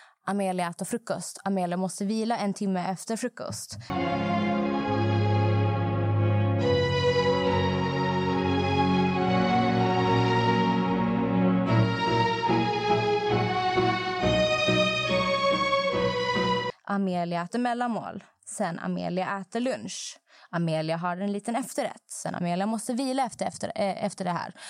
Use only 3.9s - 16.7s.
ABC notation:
X:1
M:3/4
L:1/16
Q:1/4=71
K:F#
V:1 name="Violin section"
e3 g6- g z2 | b4 a4 g4 | f3 a6- a z2 | [K:B] a4 g4 f4 |
d'4 c'4 b4 |]
V:2 name="Violin section"
E3 G6- G z2 | B4 A4 G4 | F3 A6- A z2 | [K:B] A4 G4 F4 |
d4 c4 B4 |]
V:3 name="Viola section"
[E,C]2 [E,C]4 [E,C]4 [E,C]2 | z2 [F,C]4 [F,C]4 [F,C]2 | [F,C]2 [F,C]4 [F,C]4 [F,C]2 | [K:B] [F,E]2 [F,E]2 [F,E]2 [F,E]2 [F,E]2 [F,E]2 |
[F,D]2 [F,D]2 [F,D]2 [F,D]2 [F,D]2 [F,D]2 |]
V:4 name="Cello section" clef=bass
G,,4 G,,4 G,,4 | F,,4 F,,4 F,,4 | A,,4 A,,4 A,,4 | [K:B] A,,2 A,,2 A,,2 A,,2 A,,2 A,,2 |
B,,2 B,,2 B,,2 B,,2 B,,2 B,,2 |]
V:5 name="Double bass section" clef=bass
G,,,4 G,,,4 G,,,4 | F,,,4 F,,,4 F,,,4 | A,,,4 A,,,4 A,,,4 | [K:B] A,,,2 A,,,2 A,,,2 A,,,2 A,,,2 A,,,2 |
B,,,2 B,,,2 B,,,2 B,,,2 B,,,2 B,,,2 |]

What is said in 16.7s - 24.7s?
Amelia äter mellanmål. Sen Amelia äter lunch. Amelia har en liten efterrätt. Sen Amelia måste vila efter, efter, eh, efter det här.